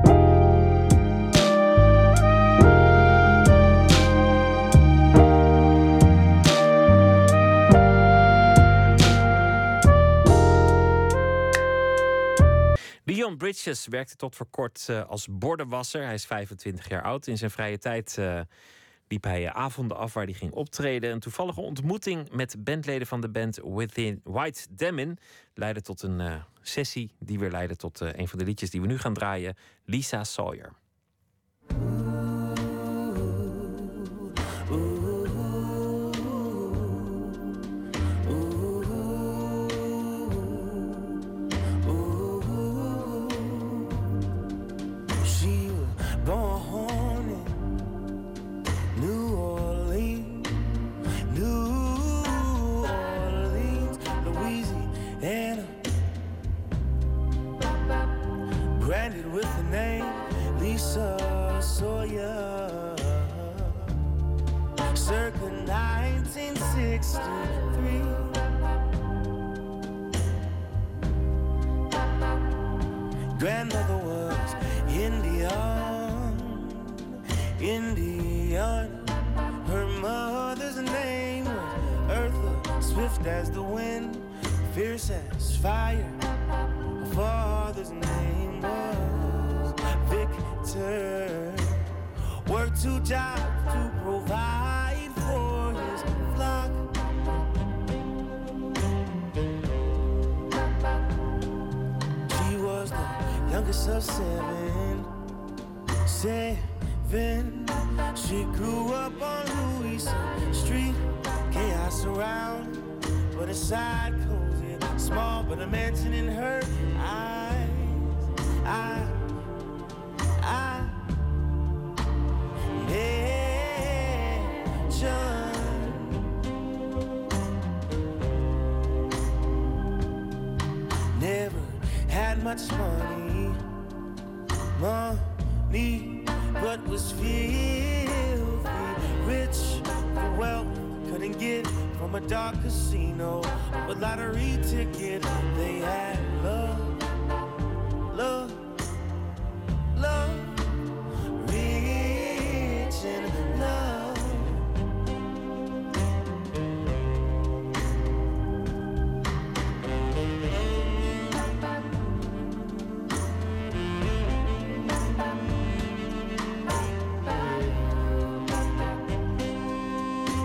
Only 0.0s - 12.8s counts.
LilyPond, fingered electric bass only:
\new Staff \with { instrumentName = "Fingered electric bass" } { \clef bass \time 6/8 \key f \dorian \tempo 4. = 47 f,,4 g,,8 r8 aes,,4 | f,,4 f,,4. d,8 | ees,4 f,8 r8 g,4 | g,,4 g,,4. e,,8 |
f,,2~ f,,8 e,,8 | }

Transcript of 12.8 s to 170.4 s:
Leon Bridges werkte tot voor kort als bordenwasser. Hij is 25 jaar oud. In zijn vrije tijd liep hij avonden af waar hij ging optreden. Een toevallige ontmoeting met bandleden van de band Within White Demin leidde tot een uh, sessie die weer leidde tot uh, een van de liedjes die we nu gaan draaien, Lisa Sawyer. Fire. Her father's name was Victor. Worked two jobs to provide for his flock. She was the youngest of seven. Seven. She grew up on Louisa Street. Chaos around, but inside cozy. Small, but a mansion in her eyes. I, I, mansion. Never had much money, money, but was filthy rich for wealth. Couldn't get from a dark casino, a lottery ticket. They had love, love, love,